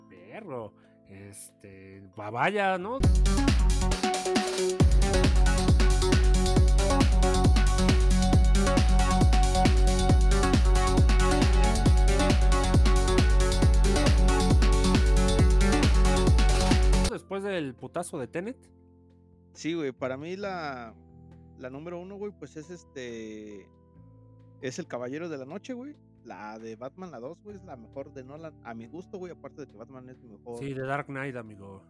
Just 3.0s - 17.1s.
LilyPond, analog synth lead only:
\new Staff \with { instrumentName = "Analog synth lead" } { \clef bass \time 4/4 \key fis \minor \tempo 4 = 136 fis16 r16 g16 cis'16 r16 fis16 r16 fis16 r16 fis'16 r16 fis16 fis'16 r16 fis16 r16 | fis16 r16 g16 cis'16 r16 fis16 r16 fis16 r16 fis'16 r16 fis16 fis'16 r16 fis16 r16 | fis16 r16 g16 cis'16 r16 fis16 r16 fis16 r16 fis'16 r16 fis16 fis'16 r16 fis16 r16 | fis16 r16 g16 cis'16 r16 fis16 r16 fis16 r16 fis'16 r16 fis16 fis'16 r16 fis16 r16 |
fis16 r16 g16 cis'16 r16 fis16 r16 fis16 r16 fis'16 r16 d'16 g16 r16 a16 r16 | fis16 r16 g16 d'16 r16 fis16 r16 fis16 r16 fis'16 r16 fis16 fis'16 r16 fis16 r16 | fis16 r16 g16 d'16 r16 fis16 r16 fis16 r16 fis'16 r16 fis16 fis'16 r16 fis16 r16 | fis16 r16 g16 d'16 r16 fis16 r16 fis16 r16 fis'16 r16 fis16 fis'16 r16 fis16 r16 | }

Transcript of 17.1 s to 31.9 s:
Después del putazo de Tenet. Sí, güey. Para mí la. La número uno, güey, pues es este. Es el Caballero de la Noche, güey. La de Batman, la 2, güey, es la mejor de Nolan. A mi gusto, güey, aparte de que Batman es mi mejor. Sí, de Dark Knight, amigo.